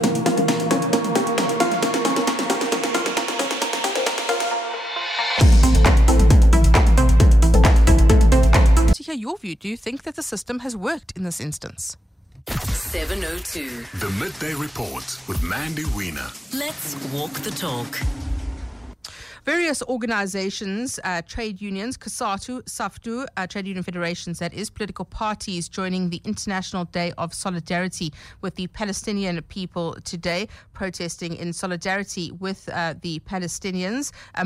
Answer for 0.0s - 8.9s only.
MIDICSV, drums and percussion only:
0, 0, Header, 1, 2, 480
1, 0, Start_track
1, 0, Tempo, 447761
1, 39, Time_signature, 4, 2, 24, 8
1, 9575, End_track
2, 0, Start_track
2, 0, Title_t, "Drums"
2, 38, Note_on_c, 9, 42, 92
2, 39, Note_off_c, 9, 42, 0
2, 39, Note_on_c, 9, 38, 82
2, 39, Note_on_c, 9, 42, 86
2, 39, Note_on_c, 9, 45, 67
2, 146, Note_off_c, 9, 38, 0
2, 146, Note_off_c, 9, 42, 0
2, 146, Note_off_c, 9, 45, 0
2, 162, Note_on_c, 9, 42, 52
2, 269, Note_off_c, 9, 42, 0
2, 277, Note_on_c, 9, 42, 73
2, 279, Note_on_c, 9, 38, 83
2, 279, Note_on_c, 9, 46, 104
2, 385, Note_off_c, 9, 42, 0
2, 386, Note_off_c, 9, 38, 0
2, 386, Note_off_c, 9, 46, 0
2, 402, Note_on_c, 9, 42, 51
2, 402, Note_on_c, 9, 45, 70
2, 509, Note_off_c, 9, 42, 0
2, 509, Note_off_c, 9, 45, 0
2, 518, Note_on_c, 9, 38, 119
2, 518, Note_on_c, 9, 46, 81
2, 519, Note_off_c, 9, 38, 0
2, 519, Note_on_c, 9, 38, 88
2, 519, Note_on_c, 9, 42, 88
2, 625, Note_off_c, 9, 46, 0
2, 626, Note_off_c, 9, 38, 0
2, 626, Note_off_c, 9, 42, 0
2, 642, Note_on_c, 9, 42, 50
2, 749, Note_off_c, 9, 42, 0
2, 758, Note_on_c, 9, 42, 69
2, 759, Note_on_c, 9, 38, 86
2, 759, Note_on_c, 9, 45, 71
2, 759, Note_on_c, 9, 46, 90
2, 865, Note_off_c, 9, 42, 0
2, 866, Note_off_c, 9, 38, 0
2, 866, Note_off_c, 9, 45, 0
2, 866, Note_off_c, 9, 46, 0
2, 881, Note_on_c, 9, 42, 49
2, 988, Note_off_c, 9, 42, 0
2, 997, Note_on_c, 9, 38, 89
2, 997, Note_on_c, 9, 42, 91
2, 1105, Note_off_c, 9, 38, 0
2, 1105, Note_off_c, 9, 42, 0
2, 1120, Note_on_c, 9, 42, 45
2, 1120, Note_on_c, 9, 45, 73
2, 1227, Note_off_c, 9, 42, 0
2, 1227, Note_off_c, 9, 45, 0
2, 1237, Note_on_c, 9, 38, 90
2, 1237, Note_on_c, 9, 46, 105
2, 1238, Note_on_c, 9, 42, 69
2, 1345, Note_off_c, 9, 38, 0
2, 1345, Note_off_c, 9, 42, 0
2, 1345, Note_off_c, 9, 46, 0
2, 1360, Note_on_c, 9, 42, 50
2, 1468, Note_off_c, 9, 42, 0
2, 1477, Note_on_c, 9, 38, 116
2, 1477, Note_on_c, 9, 42, 88
2, 1478, Note_off_c, 9, 38, 0
2, 1478, Note_off_c, 9, 42, 0
2, 1478, Note_on_c, 9, 38, 91
2, 1478, Note_on_c, 9, 42, 89
2, 1478, Note_on_c, 9, 45, 71
2, 1585, Note_off_c, 9, 38, 0
2, 1585, Note_off_c, 9, 42, 0
2, 1585, Note_off_c, 9, 45, 0
2, 1600, Note_on_c, 9, 42, 43
2, 1707, Note_off_c, 9, 42, 0
2, 1717, Note_on_c, 9, 38, 89
2, 1717, Note_on_c, 9, 46, 87
2, 1718, Note_on_c, 9, 42, 69
2, 1824, Note_off_c, 9, 38, 0
2, 1824, Note_off_c, 9, 46, 0
2, 1825, Note_off_c, 9, 42, 0
2, 1839, Note_on_c, 9, 42, 50
2, 1839, Note_on_c, 9, 45, 71
2, 1841, Note_on_c, 9, 38, 42
2, 1947, Note_off_c, 9, 42, 0
2, 1947, Note_off_c, 9, 45, 0
2, 1948, Note_off_c, 9, 38, 0
2, 1956, Note_on_c, 9, 38, 90
2, 1956, Note_on_c, 9, 42, 88
2, 1957, Note_off_c, 9, 42, 0
2, 1957, Note_on_c, 9, 42, 91
2, 2063, Note_off_c, 9, 38, 0
2, 2065, Note_off_c, 9, 42, 0
2, 2078, Note_on_c, 9, 38, 85
2, 2078, Note_on_c, 9, 42, 54
2, 2186, Note_off_c, 9, 38, 0
2, 2186, Note_off_c, 9, 42, 0
2, 2196, Note_on_c, 9, 38, 93
2, 2196, Note_on_c, 9, 45, 68
2, 2196, Note_on_c, 9, 46, 102
2, 2198, Note_on_c, 9, 42, 70
2, 2304, Note_off_c, 9, 38, 0
2, 2304, Note_off_c, 9, 45, 0
2, 2304, Note_off_c, 9, 46, 0
2, 2305, Note_off_c, 9, 42, 0
2, 2319, Note_on_c, 9, 38, 81
2, 2319, Note_on_c, 9, 42, 52
2, 2427, Note_off_c, 9, 38, 0
2, 2427, Note_off_c, 9, 42, 0
2, 2437, Note_on_c, 9, 38, 97
2, 2437, Note_on_c, 9, 42, 94
2, 2439, Note_off_c, 9, 38, 0
2, 2439, Note_off_c, 9, 42, 0
2, 2439, Note_on_c, 9, 38, 118
2, 2439, Note_on_c, 9, 42, 88
2, 2546, Note_off_c, 9, 38, 0
2, 2546, Note_off_c, 9, 42, 0
2, 2560, Note_on_c, 9, 38, 83
2, 2560, Note_on_c, 9, 42, 53
2, 2560, Note_on_c, 9, 45, 68
2, 2667, Note_off_c, 9, 38, 0
2, 2667, Note_off_c, 9, 42, 0
2, 2667, Note_off_c, 9, 45, 0
2, 2677, Note_on_c, 9, 38, 98
2, 2677, Note_on_c, 9, 42, 73
2, 2677, Note_on_c, 9, 46, 91
2, 2784, Note_off_c, 9, 38, 0
2, 2784, Note_off_c, 9, 46, 0
2, 2785, Note_off_c, 9, 42, 0
2, 2799, Note_on_c, 9, 38, 83
2, 2799, Note_on_c, 9, 42, 50
2, 2907, Note_off_c, 9, 38, 0
2, 2907, Note_off_c, 9, 42, 0
2, 2917, Note_on_c, 9, 38, 99
2, 2917, Note_on_c, 9, 42, 85
2, 2917, Note_on_c, 9, 45, 70
2, 3024, Note_off_c, 9, 38, 0
2, 3024, Note_off_c, 9, 42, 0
2, 3024, Note_off_c, 9, 45, 0
2, 3039, Note_on_c, 9, 38, 88
2, 3039, Note_on_c, 9, 42, 52
2, 3146, Note_off_c, 9, 38, 0
2, 3146, Note_off_c, 9, 42, 0
2, 3157, Note_on_c, 9, 38, 99
2, 3157, Note_on_c, 9, 42, 73
2, 3157, Note_on_c, 9, 46, 103
2, 3264, Note_off_c, 9, 38, 0
2, 3264, Note_off_c, 9, 46, 0
2, 3265, Note_off_c, 9, 42, 0
2, 3280, Note_on_c, 9, 38, 88
2, 3280, Note_on_c, 9, 42, 53
2, 3280, Note_on_c, 9, 45, 69
2, 3387, Note_off_c, 9, 38, 0
2, 3387, Note_off_c, 9, 42, 0
2, 3387, Note_off_c, 9, 45, 0
2, 3397, Note_on_c, 9, 38, 117
2, 3397, Note_on_c, 9, 42, 88
2, 3505, Note_off_c, 9, 38, 0
2, 3505, Note_off_c, 9, 42, 0
2, 3520, Note_on_c, 9, 38, 86
2, 3520, Note_on_c, 9, 42, 52
2, 3627, Note_off_c, 9, 38, 0
2, 3627, Note_off_c, 9, 42, 0
2, 3637, Note_on_c, 9, 42, 71
2, 3638, Note_on_c, 9, 38, 100
2, 3638, Note_on_c, 9, 45, 66
2, 3638, Note_on_c, 9, 46, 87
2, 3744, Note_off_c, 9, 42, 0
2, 3745, Note_off_c, 9, 38, 0
2, 3745, Note_off_c, 9, 45, 0
2, 3745, Note_off_c, 9, 46, 0
2, 3760, Note_on_c, 9, 38, 91
2, 3760, Note_on_c, 9, 42, 50
2, 3867, Note_off_c, 9, 38, 0
2, 3867, Note_off_c, 9, 42, 0
2, 3877, Note_on_c, 9, 38, 101
2, 3877, Note_on_c, 9, 42, 94
2, 3984, Note_off_c, 9, 38, 0
2, 3984, Note_off_c, 9, 42, 0
2, 4000, Note_on_c, 9, 38, 97
2, 4000, Note_on_c, 9, 42, 57
2, 4000, Note_on_c, 9, 45, 67
2, 4107, Note_off_c, 9, 38, 0
2, 4107, Note_off_c, 9, 42, 0
2, 4107, Note_off_c, 9, 45, 0
2, 4117, Note_on_c, 9, 38, 106
2, 4117, Note_on_c, 9, 46, 101
2, 4224, Note_off_c, 9, 38, 0
2, 4224, Note_off_c, 9, 46, 0
2, 4239, Note_on_c, 9, 38, 91
2, 4239, Note_on_c, 9, 42, 55
2, 4347, Note_off_c, 9, 38, 0
2, 4347, Note_off_c, 9, 42, 0
2, 4356, Note_on_c, 9, 38, 115
2, 4356, Note_on_c, 9, 46, 83
2, 4357, Note_off_c, 9, 38, 0
2, 4357, Note_on_c, 9, 38, 107
2, 4357, Note_on_c, 9, 42, 98
2, 4357, Note_on_c, 9, 45, 67
2, 4463, Note_off_c, 9, 46, 0
2, 4464, Note_off_c, 9, 38, 0
2, 4464, Note_off_c, 9, 42, 0
2, 4464, Note_off_c, 9, 45, 0
2, 4480, Note_on_c, 9, 38, 92
2, 4480, Note_on_c, 9, 42, 54
2, 4587, Note_off_c, 9, 38, 0
2, 4587, Note_off_c, 9, 42, 0
2, 4598, Note_on_c, 9, 38, 109
2, 4598, Note_on_c, 9, 42, 73
2, 4598, Note_on_c, 9, 46, 91
2, 4705, Note_off_c, 9, 38, 0
2, 4705, Note_off_c, 9, 42, 0
2, 4705, Note_off_c, 9, 46, 0
2, 4720, Note_on_c, 9, 38, 94
2, 4720, Note_on_c, 9, 42, 55
2, 4720, Note_on_c, 9, 45, 65
2, 4827, Note_off_c, 9, 38, 0
2, 4827, Note_off_c, 9, 42, 0
2, 4827, Note_off_c, 9, 45, 0
2, 5798, Note_on_c, 9, 36, 124
2, 5798, Note_on_c, 9, 42, 90
2, 5798, Note_on_c, 9, 49, 103
2, 5905, Note_off_c, 9, 42, 0
2, 5905, Note_off_c, 9, 49, 0
2, 5906, Note_off_c, 9, 36, 0
2, 5921, Note_on_c, 9, 42, 58
2, 5921, Note_on_c, 9, 45, 66
2, 6028, Note_off_c, 9, 42, 0
2, 6028, Note_off_c, 9, 45, 0
2, 6038, Note_on_c, 9, 42, 70
2, 6038, Note_on_c, 9, 46, 110
2, 6145, Note_off_c, 9, 42, 0
2, 6146, Note_off_c, 9, 46, 0
2, 6161, Note_on_c, 9, 42, 55
2, 6269, Note_off_c, 9, 42, 0
2, 6278, Note_on_c, 9, 38, 120
2, 6278, Note_on_c, 9, 42, 90
2, 6279, Note_off_c, 9, 42, 0
2, 6279, Note_on_c, 9, 36, 120
2, 6279, Note_on_c, 9, 39, 127
2, 6279, Note_on_c, 9, 42, 98
2, 6279, Note_on_c, 9, 45, 64
2, 6385, Note_off_c, 9, 38, 0
2, 6386, Note_off_c, 9, 36, 0
2, 6386, Note_off_c, 9, 39, 0
2, 6386, Note_off_c, 9, 42, 0
2, 6386, Note_off_c, 9, 45, 0
2, 6400, Note_on_c, 9, 42, 56
2, 6507, Note_off_c, 9, 42, 0
2, 6518, Note_on_c, 9, 46, 107
2, 6519, Note_on_c, 9, 42, 70
2, 6625, Note_off_c, 9, 46, 0
2, 6626, Note_off_c, 9, 42, 0
2, 6641, Note_on_c, 9, 42, 54
2, 6641, Note_on_c, 9, 45, 64
2, 6748, Note_off_c, 9, 42, 0
2, 6748, Note_off_c, 9, 45, 0
2, 6758, Note_on_c, 9, 36, 115
2, 6758, Note_on_c, 9, 42, 100
2, 6759, Note_off_c, 9, 42, 0
2, 6759, Note_on_c, 9, 42, 88
2, 6866, Note_off_c, 9, 36, 0
2, 6866, Note_off_c, 9, 42, 0
2, 6880, Note_on_c, 9, 42, 57
2, 6987, Note_off_c, 9, 42, 0
2, 6997, Note_on_c, 9, 45, 66
2, 6997, Note_on_c, 9, 46, 109
2, 6999, Note_on_c, 9, 42, 70
2, 7104, Note_off_c, 9, 45, 0
2, 7104, Note_off_c, 9, 46, 0
2, 7106, Note_off_c, 9, 42, 0
2, 7120, Note_on_c, 9, 42, 58
2, 7227, Note_off_c, 9, 42, 0
2, 7237, Note_on_c, 9, 39, 123
2, 7237, Note_on_c, 9, 42, 95
2, 7238, Note_on_c, 9, 36, 119
2, 7239, Note_off_c, 9, 42, 0
2, 7239, Note_on_c, 9, 38, 116
2, 7239, Note_on_c, 9, 42, 89
2, 7344, Note_off_c, 9, 39, 0
2, 7346, Note_off_c, 9, 36, 0
2, 7346, Note_off_c, 9, 38, 0
2, 7346, Note_off_c, 9, 42, 0
2, 7360, Note_on_c, 9, 42, 57
2, 7360, Note_on_c, 9, 45, 64
2, 7468, Note_off_c, 9, 42, 0
2, 7468, Note_off_c, 9, 45, 0
2, 7477, Note_on_c, 9, 46, 103
2, 7479, Note_on_c, 9, 42, 68
2, 7584, Note_off_c, 9, 46, 0
2, 7586, Note_off_c, 9, 42, 0
2, 7600, Note_on_c, 9, 42, 55
2, 7707, Note_off_c, 9, 42, 0
2, 7718, Note_on_c, 9, 42, 95
2, 7718, Note_on_c, 9, 45, 62
2, 7719, Note_off_c, 9, 42, 0
2, 7719, Note_on_c, 9, 36, 123
2, 7719, Note_on_c, 9, 42, 93
2, 7825, Note_off_c, 9, 45, 0
2, 7826, Note_off_c, 9, 36, 0
2, 7826, Note_off_c, 9, 42, 0
2, 7841, Note_on_c, 9, 42, 57
2, 7948, Note_off_c, 9, 42, 0
2, 7958, Note_on_c, 9, 46, 112
2, 7959, Note_on_c, 9, 42, 68
2, 8065, Note_off_c, 9, 46, 0
2, 8067, Note_off_c, 9, 42, 0
2, 8080, Note_on_c, 9, 42, 55
2, 8080, Note_on_c, 9, 45, 62
2, 8188, Note_off_c, 9, 42, 0
2, 8188, Note_off_c, 9, 45, 0
2, 8198, Note_on_c, 9, 39, 122
2, 8198, Note_on_c, 9, 42, 101
2, 8199, Note_on_c, 9, 36, 123
2, 8199, Note_on_c, 9, 38, 120
2, 8199, Note_on_c, 9, 46, 82
2, 8306, Note_off_c, 9, 36, 0
2, 8306, Note_off_c, 9, 38, 0
2, 8306, Note_off_c, 9, 39, 0
2, 8306, Note_off_c, 9, 42, 0
2, 8306, Note_off_c, 9, 46, 0
2, 8321, Note_on_c, 9, 42, 55
2, 8428, Note_off_c, 9, 42, 0
2, 8438, Note_on_c, 9, 45, 65
2, 8438, Note_on_c, 9, 46, 114
2, 8439, Note_on_c, 9, 36, 64
2, 8439, Note_on_c, 9, 42, 72
2, 8545, Note_off_c, 9, 45, 0
2, 8545, Note_off_c, 9, 46, 0
2, 8546, Note_off_c, 9, 36, 0
2, 8546, Note_off_c, 9, 42, 0
2, 8560, Note_on_c, 9, 42, 55
2, 8667, Note_off_c, 9, 42, 0
2, 8678, Note_on_c, 9, 42, 98
2, 8679, Note_on_c, 9, 36, 122
2, 8680, Note_off_c, 9, 42, 0
2, 8680, Note_on_c, 9, 42, 88
2, 8786, Note_off_c, 9, 36, 0
2, 8787, Note_off_c, 9, 42, 0
2, 8800, Note_on_c, 9, 42, 56
2, 8800, Note_on_c, 9, 45, 64
2, 8802, Note_off_c, 9, 42, 0
2, 8802, Note_on_c, 9, 42, 44
2, 8907, Note_off_c, 9, 45, 0
2, 8910, Note_off_c, 9, 42, 0
2, 8917, Note_on_c, 9, 46, 112
2, 8920, Note_on_c, 9, 42, 72
2, 9024, Note_off_c, 9, 46, 0
2, 9027, Note_off_c, 9, 42, 0
2, 9040, Note_on_c, 9, 42, 54
2, 9147, Note_off_c, 9, 42, 0
2, 9158, Note_on_c, 9, 39, 126
2, 9158, Note_on_c, 9, 42, 95
2, 9158, Note_on_c, 9, 45, 65
2, 9159, Note_on_c, 9, 36, 126
2, 9160, Note_off_c, 9, 42, 0
2, 9160, Note_on_c, 9, 38, 117
2, 9160, Note_on_c, 9, 42, 88
2, 9265, Note_off_c, 9, 39, 0
2, 9265, Note_off_c, 9, 45, 0
2, 9266, Note_off_c, 9, 36, 0
2, 9267, Note_off_c, 9, 38, 0
2, 9267, Note_off_c, 9, 42, 0
2, 9280, Note_on_c, 9, 42, 58
2, 9282, Note_off_c, 9, 42, 0
2, 9282, Note_on_c, 9, 42, 45
2, 9389, Note_off_c, 9, 42, 0
2, 9397, Note_on_c, 9, 46, 108
2, 9400, Note_on_c, 9, 42, 71
2, 9505, Note_off_c, 9, 46, 0
2, 9507, Note_off_c, 9, 42, 0
2, 9521, Note_on_c, 9, 42, 57
2, 9521, Note_on_c, 9, 45, 62
2, 9522, Note_on_c, 9, 38, 43
2, 9575, Note_off_c, 9, 38, 0
2, 9575, Note_off_c, 9, 42, 0
2, 9575, Note_off_c, 9, 45, 0
2, 9575, End_track
0, 0, End_of_file